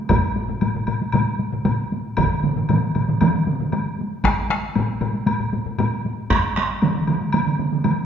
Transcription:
0.09 taiko loud
0.09 taiko low-mid loud
0.09 taiko high medium
0.09 high woodblock medium
0.24 taiko high soft
0.36 taiko high soft
0.48 taiko low-mid medium
0.48 taiko high soft
0.61 taiko low-mid medium
0.61 taiko high medium
0.61 high woodblock soft
0.75 taiko low-mid medium
0.75 taiko high soft
0.87 taiko low-mid medium
0.87 taiko high medium
0.87 high woodblock soft
1.01 taiko high soft
1.12 taiko low-mid medium
1.12 taiko high medium
1.12 high woodblock soft
1.27 taiko high soft
1.39 taiko high medium
1.52 taiko low-mid medium
1.52 taiko high soft
1.65 taiko low-mid medium
1.65 taiko high medium
1.65 high woodblock soft
1.79 taiko high soft
1.92 taiko high soft
2.05 taiko high soft
2.17 taiko medium
2.17 taiko low-mid medium
2.17 taiko mid medium
2.17 taiko high medium
2.17 high woodblock medium
2.43 taiko low-mid medium
2.43 taiko mid medium
2.43 taiko high soft
2.56 taiko low-mid medium
2.56 taiko mid medium
2.56 taiko high soft
2.69 taiko low-mid medium
2.69 taiko mid medium
2.69 taiko high medium
2.69 high woodblock soft
2.83 taiko high soft
2.95 taiko low-mid medium
2.95 taiko mid medium
2.95 taiko high soft
2.95 high woodblock soft
3.09 taiko low-mid medium
3.09 taiko mid medium
3.21 taiko low-mid medium
3.21 taiko mid loud
3.21 taiko high medium
3.21 high woodblock soft
3.34 taiko high soft
3.47 taiko low-mid medium
3.47 taiko mid medium
3.47 taiko high soft
3.60 taiko low-mid medium
3.60 taiko mid medium
3.60 taiko high soft
3.72 taiko high medium
3.72 high woodblock soft
3.85 taiko high soft
3.99 taiko high soft
4.11 taiko high soft
4.24 taiko rim medium
4.24 taiko medium
4.24 taiko high medium
4.24 high woodblock soft
4.37 taiko high soft
4.50 taiko rim medium
4.50 taiko high soft
4.63 taiko high soft
4.75 taiko low-mid medium
4.75 taiko high medium
4.75 high woodblock soft
4.88 taiko high soft
5.01 taiko low-mid medium
5.01 taiko high medium
5.01 high woodblock soft
5.14 taiko high soft
5.27 taiko low-mid medium
5.27 taiko high medium
5.27 high woodblock soft
5.40 taiko low-mid medium
5.40 taiko high soft
5.53 taiko low-mid medium
5.53 taiko high soft
5.66 taiko low-mid medium
5.66 taiko high soft
5.78 taiko low-mid loud
5.78 taiko high medium
5.78 high woodblock soft
5.92 taiko high soft
6.05 taiko high medium
6.19 taiko high soft
6.30 taiko rim medium
6.30 taiko medium
6.30 taiko high medium
6.30 high woodblock medium
6.44 taiko high soft
6.57 taiko rim medium
6.57 taiko high soft
6.70 taiko high soft
6.82 taiko mid loud
6.82 taiko high medium
6.82 high woodblock soft
6.96 taiko high soft
7.07 taiko mid medium
7.07 taiko high medium
7.07 high woodblock soft
7.21 taiko high soft
7.33 taiko mid medium
7.33 taiko high medium
7.33 high woodblock medium
7.46 taiko mid medium
7.46 taiko high soft
7.59 taiko mid medium
7.59 taiko high medium
7.73 taiko mid medium
7.73 taiko high soft
7.84 taiko mid medium
7.84 taiko high medium
7.84 high woodblock soft
7.98 taiko high soft

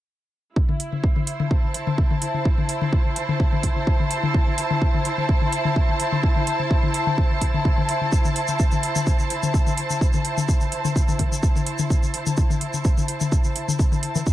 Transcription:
0.56 14.32 E4 medium
0.56 kick loud
0.69 high tom medium
0.80 open hi-hat medium
0.92 14.32 C5 medium
0.92 high tom soft
1.04 kick loud
1.16 high tom medium
1.27 open hi-hat medium
1.40 high tom medium
1.50 14.32 A5 medium
1.50 kick loud
1.63 high tom soft
1.74 open hi-hat medium
1.87 high tom medium
1.98 kick loud
2.11 high tom medium
2.22 open hi-hat medium
2.34 high tom soft
2.45 kick loud
2.58 high tom medium
2.69 open hi-hat medium
2.81 high tom medium
2.93 kick loud
3.05 high tom soft
3.16 open hi-hat medium
3.29 high tom medium
3.40 kick loud
3.52 high tom medium
3.63 kick medium
3.63 open hi-hat medium
3.76 high tom soft
3.87 kick loud
4.00 high tom medium
4.11 open hi-hat medium
4.23 high tom medium
4.34 kick loud
4.47 high tom soft
4.58 open hi-hat medium
4.70 high tom medium
4.82 kick loud
4.94 high tom medium
5.05 open hi-hat medium
5.18 high tom soft
5.29 kick loud
5.41 high tom medium
5.52 open hi-hat medium
5.65 high tom medium
5.76 kick loud
5.89 high tom soft
6.00 open hi-hat medium
6.12 high tom medium
6.23 kick loud
6.36 high tom medium
6.47 open hi-hat medium
6.59 high tom soft
6.71 kick loud
6.83 high tom medium
6.94 open hi-hat medium
7.07 high tom medium
7.18 kick loud
7.30 high tom soft
7.41 kick medium
7.41 open hi-hat medium
7.54 high tom medium
7.65 kick loud
7.77 high tom medium
7.89 open hi-hat medium
8.01 high tom soft
8.12 kick loud
8.12 shaker medium
8.25 high tom medium
8.25 shaker soft
8.36 open hi-hat medium
8.48 high tom soft
8.48 shaker medium
8.59 kick loud
8.59 shaker medium
8.71 high tom medium
8.71 shaker soft
8.83 open hi-hat medium
8.96 high tom medium
8.96 shaker medium
9.07 kick loud
9.07 shaker medium
9.19 high tom soft
9.19 shaker soft
9.30 open hi-hat medium
9.43 high tom medium
9.43 shaker medium
9.54 kick loud
9.54 shaker medium
9.66 high tom medium
9.66 shaker soft
9.78 open hi-hat medium
9.90 high tom soft
9.90 shaker medium
10.01 kick loud
10.01 shaker medium
10.13 high tom medium
10.13 shaker soft
10.25 open hi-hat medium
10.37 high tom medium
10.37 shaker medium
10.48 kick loud
10.48 shaker medium
10.61 high tom soft
10.61 shaker soft
10.72 open hi-hat medium
10.85 high tom medium
10.85 shaker medium
10.96 kick loud
10.96 shaker medium
11.08 high tom medium
11.08 shaker soft
11.19 kick medium
11.19 open hi-hat medium
11.19 low conga medium
11.32 high tom soft
11.32 shaker medium
11.43 kick loud
11.43 shaker medium
11.55 high tom medium
11.55 shaker soft
11.66 open hi-hat medium
11.79 high tom medium
11.79 shaker medium
11.90 kick loud
11.90 shaker medium
12.03 high tom soft
12.03 shaker soft
12.14 open hi-hat medium
12.26 high tom medium
12.26 shaker medium
12.37 kick loud
12.37 shaker medium
12.50 high tom medium
12.50 shaker soft
12.61 open hi-hat medium
12.74 high tom soft
12.74 shaker medium
12.84 kick loud
12.84 shaker medium
12.97 high tom medium
12.97 shaker soft
13.08 open hi-hat medium
13.21 high tom medium
13.21 shaker medium
13.32 kick loud
13.32 shaker medium
13.44 high tom soft
13.44 shaker soft
13.56 open hi-hat medium
13.68 high tom medium
13.68 shaker medium
13.79 kick loud
13.79 shaker medium
13.92 high tom medium
13.92 shaker soft
14.03 open hi-hat medium
14.15 high tom soft
14.15 low conga medium
14.15 shaker medium
14.27 kick loud
14.27 shaker medium

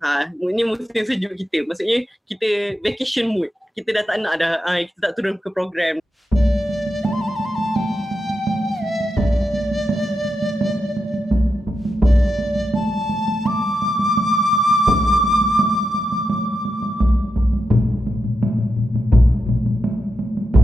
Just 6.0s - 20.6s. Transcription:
6.32 7.06 D5 medium
6.32 taiko medium
6.32 taiko high soft
6.69 taiko high soft
6.86 taiko high soft
7.04 7.14 A5 medium
7.04 taiko high medium
7.13 7.23 C6 medium
7.21 7.29 A5 medium
7.28 7.37 C6 soft
7.36 7.47 A5 medium
7.36 taiko high soft
7.45 7.57 C6 soft
7.55 7.77 A5 medium
7.55 taiko high soft
7.76 8.83 G5 medium
7.76 taiko high medium
8.11 taiko high soft
8.29 taiko high soft
8.47 taiko high soft
8.82 9.19 E5 medium
8.82 taiko high soft
9.00 taiko high soft
9.17 11.31 D5 medium
9.17 taiko medium
9.17 taiko high soft
9.53 taiko high soft
9.71 taiko high soft
9.89 taiko high medium
10.25 taiko high soft
10.42 taiko high soft
10.61 taiko high medium
10.97 taiko high soft
11.14 taiko high soft
11.31 taiko medium
11.31 taiko high medium
11.67 taiko medium
11.67 taiko high soft
11.85 taiko high soft
12.02 12.71 D5 medium
12.02 taiko medium
12.02 taiko high medium
12.38 taiko high soft
12.56 taiko high soft
12.74 13.48 A5 medium
12.74 taiko high medium
13.09 taiko high soft
13.28 taiko high soft
13.45 17.01 D6 medium
13.45 taiko high medium
13.82 taiko high soft
13.99 taiko high soft
14.17 taiko high medium
14.53 taiko high soft
14.71 taiko high soft
14.87 taiko medium
14.87 taiko high medium
15.24 taiko high soft
15.41 taiko high soft
15.59 taiko high medium
15.94 taiko high soft
16.12 taiko high soft
16.29 taiko high medium
16.65 taiko high soft
16.82 taiko high soft
17.00 taiko medium
17.00 taiko high medium
17.36 taiko medium
17.36 taiko high soft
17.53 taiko high soft
17.71 taiko medium
17.71 taiko low-mid medium
17.71 taiko high medium
18.06 taiko low-mid medium
18.06 taiko high soft
18.24 taiko low-mid medium
18.24 taiko high soft
18.41 taiko low-mid medium
18.41 taiko high medium
18.59 taiko low-mid medium
18.76 taiko low-mid medium
18.76 taiko high soft
18.94 taiko low-mid medium
18.94 taiko high soft
19.12 taiko medium
19.12 taiko low-mid medium
19.12 taiko high medium
19.47 taiko low-mid medium
19.47 taiko high soft
19.65 taiko low-mid medium
19.65 taiko high soft
19.84 taiko high medium
20.19 taiko high soft
20.37 taiko high soft
20.54 taiko medium
20.54 taiko mid medium
20.54 taiko high medium

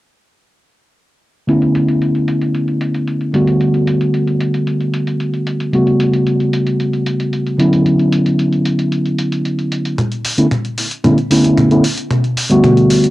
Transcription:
1.47 3.31 D3 medium
1.47 3.31 A3 medium
1.47 3.31 B3 medium
1.47 3.32 C#4 medium
1.47 3.32 E4 medium
1.47 closed hi-hat soft
1.62 closed hi-hat soft
1.75 closed hi-hat medium
1.88 closed hi-hat soft
2.02 closed hi-hat soft
2.15 closed hi-hat soft
2.28 closed hi-hat medium
2.41 closed hi-hat soft
2.54 closed hi-hat soft
2.68 closed hi-hat soft
2.81 closed hi-hat medium
2.94 closed hi-hat soft
3.08 closed hi-hat soft
3.21 closed hi-hat soft
3.33 5.70 D3 medium
3.33 5.70 G3 medium
3.33 5.70 A3 medium
3.33 5.70 B3 medium
3.33 5.71 F#4 medium
3.33 closed hi-hat medium
3.47 closed hi-hat soft
3.61 closed hi-hat soft
3.74 closed hi-hat soft
3.87 closed hi-hat medium
4.01 closed hi-hat soft
4.14 closed hi-hat soft
4.27 closed hi-hat soft
4.40 closed hi-hat medium
4.54 closed hi-hat soft
4.67 closed hi-hat soft
4.81 closed hi-hat soft
4.94 closed hi-hat medium
5.07 closed hi-hat soft
5.20 closed hi-hat soft
5.34 closed hi-hat soft
5.47 closed hi-hat medium
5.60 closed hi-hat soft
5.73 7.56 C#3 medium
5.73 7.56 G3 medium
5.73 7.56 A3 medium
5.73 7.57 B3 medium
5.73 7.57 F#4 medium
5.73 closed hi-hat soft
5.87 closed hi-hat soft
6.00 closed hi-hat medium
6.13 closed hi-hat soft
6.27 closed hi-hat soft
6.40 closed hi-hat soft
6.53 closed hi-hat medium
6.67 closed hi-hat soft
6.80 closed hi-hat soft
6.93 closed hi-hat soft
7.06 closed hi-hat medium
7.20 closed hi-hat soft
7.33 closed hi-hat soft
7.47 closed hi-hat soft
7.58 9.95 D3 medium
7.58 9.95 F#3 medium
7.58 9.95 B3 medium
7.58 9.95 C#4 medium
7.58 9.96 E4 medium
7.58 closed hi-hat medium
7.73 closed hi-hat soft
7.86 closed hi-hat soft
7.99 closed hi-hat soft
8.12 closed hi-hat medium
8.26 closed hi-hat soft
8.39 closed hi-hat soft
8.53 closed hi-hat soft
8.65 closed hi-hat medium
8.79 closed hi-hat soft
8.92 closed hi-hat soft
9.06 closed hi-hat soft
9.18 closed hi-hat medium
9.32 closed hi-hat soft
9.45 closed hi-hat soft
9.59 closed hi-hat soft
9.72 closed hi-hat medium
9.85 closed hi-hat soft
9.98 closed hi-hat medium
9.98 mid tom soft
10.12 closed hi-hat soft
10.25 open hi-hat loud
10.38 10.45 D3 medium
10.38 10.45 A3 medium
10.38 10.46 B3 medium
10.38 10.46 C#4 medium
10.38 10.46 E4 medium
10.38 closed hi-hat soft
10.51 closed hi-hat soft
10.51 mid tom soft
10.65 closed hi-hat soft
10.78 open hi-hat loud
10.91 closed hi-hat medium
11.04 11.16 D3 medium
11.04 11.16 A3 medium
11.04 11.16 B3 medium
11.04 11.17 C#4 medium
11.04 11.17 E4 medium
11.04 closed hi-hat medium
11.04 mid tom soft
11.18 closed hi-hat soft
11.31 11.68 D3 medium
11.31 11.68 A3 medium
11.31 11.68 B3 medium
11.31 11.68 C#4 medium
11.31 11.68 E4 medium
11.31 open hi-hat loud
11.44 closed hi-hat soft
11.58 closed hi-hat soft
11.58 mid tom medium
11.71 11.82 D3 medium
11.71 11.83 A3 medium
11.71 11.83 B3 medium
11.71 11.83 C#4 medium
11.71 11.83 E4 medium
11.71 closed hi-hat soft
11.84 open hi-hat loud
11.98 closed hi-hat medium
12.11 closed hi-hat soft
12.11 mid tom medium
12.24 closed hi-hat soft
12.37 open hi-hat loud
12.50 13.10 D3 medium
12.50 13.10 G3 medium
12.50 13.10 A3 medium
12.50 13.10 B3 medium
12.50 13.10 F#4 loud
12.50 closed hi-hat medium
12.64 closed hi-hat soft
12.64 mid tom medium
12.77 closed hi-hat soft
12.90 open hi-hat loud
13.04 closed hi-hat medium

